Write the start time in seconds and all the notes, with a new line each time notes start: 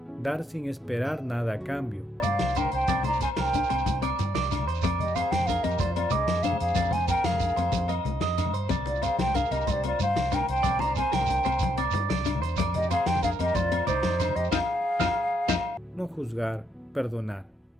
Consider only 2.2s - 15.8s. Already playing: C4
2.22 G2 C5 D5 F5, closed hi-hat, low conga, shekere
2.39 C2, snare, closed hi-hat, high conga, low conga
2.49 shekere
2.55 D4 A#4 C5 G5, closed hi-hat, low agogo, shekere
2.65 low conga
2.71 C2 C5 G5, closed hi-hat
2.80 shekere
2.87 C2 C4 D5, kick, closed hi-hat, high conga, low agogo, shekere
2.97 low conga
3.03 C5 D5 A#5, closed hi-hat, low conga
3.13 shekere
3.20 C4 C5 G#5, kick, closed hi-hat, low conga, low agogo, shekere
3.29 low conga
3.37 C2 A#4 C5 G5, snare, closed hi-hat, high conga
3.46 shekere
3.53 D4, kick, closed hi-hat, shekere
3.63 shekere
3.70 C2 C4 C5, closed hi-hat, low conga, low agogo, shekere
3.78 shekere
3.86 C2, kick, closed hi-hat, high conga, low conga, shekere
4.02 C4 D5, closed hi-hat, low conga, low agogo
4.11 low conga
4.19 G2, closed hi-hat, low conga, shekere
4.34 C2 D5, snare, closed hi-hat, high conga, low conga
4.43 shekere
4.51 D4, snare, closed hi-hat, low agogo, shekere
4.59 low conga
4.68 E2 C5, closed hi-hat
4.74 shekere
4.82 F2 C4 D5, kick, closed hi-hat, high conga, low agogo, shekere
4.99 G4 D#5, closed hi-hat, low conga
5.08 shekere
5.15 C4 G#4 C5 F5, closed hi-hat, low agogo, shekere
5.24 low conga
5.31 F2 C5 G5, snare, closed hi-hat, high conga
5.39 low conga, shekere
5.46 D4 G#4 A#4 F5, kick, closed hi-hat, shekere
5.63 F2 C4 G4 D#5, closed hi-hat, low conga, low agogo, shekere
5.71 shekere
5.79 F2 F4 C5 D5, kick, closed hi-hat, high conga, low conga, shekere
5.95 C4 F4 D5, closed hi-hat, low agogo
6.10 C2 G#4 D#5 D6, closed hi-hat, low conga, shekere
6.28 F2, snare, closed hi-hat, high conga, low conga
6.35 shekere
6.43 D4 G#4 C5 F5, closed hi-hat, low agogo, shekere
6.52 low conga
6.60 F2 G#4 F5, closed hi-hat
6.68 shekere
6.75 F2 C4 D5, kick, closed hi-hat, high conga, low agogo, shekere
6.83 low conga
6.91 C5 G#5, closed hi-hat, low conga
7.01 shekere
7.08 C4 A#4 G5, kick, closed hi-hat, low agogo, shekere
7.17 shekere
7.24 F2 G#4 A#4 F5, snare, closed hi-hat, high conga, shekere
7.32 low conga, shekere
7.40 D4, kick, closed hi-hat, shekere
7.49 low conga, shekere
7.56 F2 C4 C5, closed hi-hat, low agogo
7.65 low conga
7.72 F2, kick, closed hi-hat, high conga, low conga, shekere
7.88 C4 D#5, closed hi-hat, low conga, low agogo, shekere
8.05 C2, closed hi-hat, low conga
8.20 F2 D#5, snare, closed hi-hat, high conga
8.38 D4, snare, closed hi-hat, low agogo, shekere
8.45 low conga
8.53 G2 C5, closed hi-hat
8.69 C2 C4 D5, kick, closed hi-hat, high conga, low agogo, shekere
8.78 low conga
8.86 F4 D5, closed hi-hat, low conga
8.95 shekere
9.02 C4 G#4 C5 F5, closed hi-hat, low agogo, shekere
9.11 low conga
9.18 C2 C5 G5, snare, closed hi-hat, high conga
9.26 low conga, shekere
9.34 D4 G#4 A#4 F5, kick, closed hi-hat, shekere
9.45 shekere
9.51 C2 C4 G4 D#5, closed hi-hat, low conga, low agogo, shekere
9.61 shekere
9.67 C2 G4 C5 D5, kick, closed hi-hat, high conga, low conga, shekere
9.83 C4 F4 D5, closed hi-hat, low agogo
9.92 low conga
10.00 G2 C5 F5, closed hi-hat, low conga, shekere
10.16 C2, snare, closed hi-hat, high conga, low conga
10.24 shekere
10.32 D4 A#4 G5, muted clean electric guitar stroke, snare, closed hi-hat, low agogo, shekere
10.40 low conga
10.48 C2 C5 G5, closed hi-hat
10.56 shekere
10.63 C2 C4 D5, kick, closed hi-hat, high conga, low agogo, shekere
10.72 low conga
10.79 C5 D5 A#5, closed hi-hat, low conga
10.87 shekere
10.96 C4 C5 G#5, kick, closed hi-hat, low conga, low agogo, shekere
11.05 low conga
11.12 C2 A#4 C5 G5, snare, closed hi-hat, high conga
11.20 low conga, shekere
11.26 D4, kick, closed hi-hat, shekere
11.36 shekere
11.43 C2 C4 C5, closed hi-hat, low agogo, shekere
11.51 shekere
11.59 C2, kick, closed hi-hat, high conga, low conga, shekere
11.77 C4 D5, closed hi-hat, low agogo
11.87 low conga, shekere
11.93 G2, closed hi-hat, low conga
12.10 C2 D5, snare, closed hi-hat, high conga, low conga
12.16 shekere
12.25 D4, snare, closed hi-hat, low agogo, shekere
12.35 low conga
12.41 E2 C5, closed hi-hat
12.49 shekere
12.56 F2 D5, muted steel-string acoustic guitar stroke, kick, closed hi-hat, high conga, low agogo, shekere
12.68 low conga
12.74 G4 D#5, closed hi-hat, low conga
12.82 shekere
12.91 C4 G#4 C5 F5, closed hi-hat, low conga, low agogo, shekere
12.99 low conga
13.06 F2 C5 G5, snare, closed hi-hat, high conga
13.15 low conga, shekere
13.23 D4 G#4 A#4 F5, kick, closed hi-hat, shekere
13.32 shekere
13.39 F2 C4 G4 D#5, closed hi-hat, low conga, low agogo, shekere
13.48 shekere
13.55 F2 F4 C5 D5, kick, closed hi-hat, high conga, low conga, shekere
13.71 C4, closed hi-hat, low agogo
13.81 low conga
13.87 C2 D#4 C5 D5, closed hi-hat, low conga, shekere
14.03 F2, snare, closed hi-hat, high conga, low conga
14.12 shekere
14.20 D4 C5, snare, closed hi-hat, low agogo, shekere
14.29 low conga
14.36 F2 G4 D#5, closed hi-hat
14.44 shekere
14.51 F2 C4 D#4 F4 G#4 C5 D#5 F5, kick, snare, high conga, low agogo, shekere
14.99 F2 C4 D#4 F4 C5 D#5 F5, kick, snare, high conga, low agogo, shekere
15.48 F2 C4 D#4 F4 C5 D#5 F5, kick, snare, high conga, low agogo, shekere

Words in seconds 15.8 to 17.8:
no juzgar, perdonar.